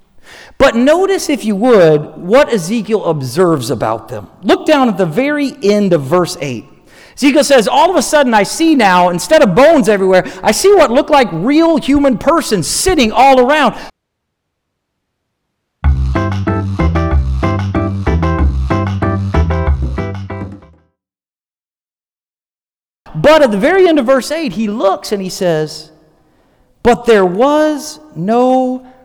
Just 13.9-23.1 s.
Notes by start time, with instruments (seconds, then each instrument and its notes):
15.84 fingered electric bass C2, bombo low, bombo rim, long guiro
16.15 fingered electric bass G2, clean electric guitar E4 G4 C5, bombo rim, high conga, short guiro
16.32 bombo rim, short guiro
16.47 fingered electric bass G2, clean electric guitar E4 G4 A4, bombo rim, low conga, long guiro
16.79 fingered electric bass E2, clean electric guitar E4 G4 C5, bombo low, bombo rim, high conga, short guiro
16.95 clean electric guitar E4 G4 D5, bombo rim, short guiro
17.11 fingered electric bass C2, bombo low, bombo rim, long guiro
17.43 fingered electric bass G2, clean electric guitar E4 G4 C5, bombo rim, high conga, short guiro
17.59 bombo rim, short guiro
17.75 fingered electric bass G2, clean electric guitar E4 G4 D5, bombo rim, low conga, long guiro
18.07 fingered electric bass E2, clean electric guitar E4 G4 A4, bombo low, bombo rim, high conga, low conga, short guiro
18.22 clean electric guitar E4 G4 C5, bombo rim, short guiro
18.39 fingered electric bass C2, bombo low, bombo rim, low conga, long guiro
18.70 fingered electric bass G2, clean electric guitar E4 G4 C5, bombo rim, high conga, short guiro
18.87 bombo rim, short guiro
19.02 fingered electric bass G2, clean electric guitar E4 G4 D5, bombo rim, low conga, long guiro
19.34 fingered electric bass E2, clean electric guitar E4 G4 A4, bombo low, bombo rim, high conga, low conga, short guiro
19.50 clean electric guitar E4 G4 C5, bombo rim, short guiro
19.66 fingered electric bass C2, bombo low, bombo rim, long guiro
19.82 high conga
19.98 fingered electric bass G2, clean electric guitar E4 G4 B4, bombo rim, high conga, short guiro
20.14 bombo rim, short guiro
20.30 fingered electric bass G2, clean electric guitar E4 G4 C5, bombo rim, long guiro
20.41 low conga
20.52 low conga
20.62 fingered electric bass E2, clean electric guitar E4 G4 C5, bombo low, bombo rim, short guiro
20.73 low conga
20.78 clean electric guitar E4 G4 C5, bombo rim, short guiro
20.84 low conga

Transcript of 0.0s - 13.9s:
But notice, if you would, what Ezekiel observes about them. Look down at the very end of verse 8. Ezekiel says, All of a sudden, I see now, instead of bones everywhere, I see what look like real human persons sitting all around.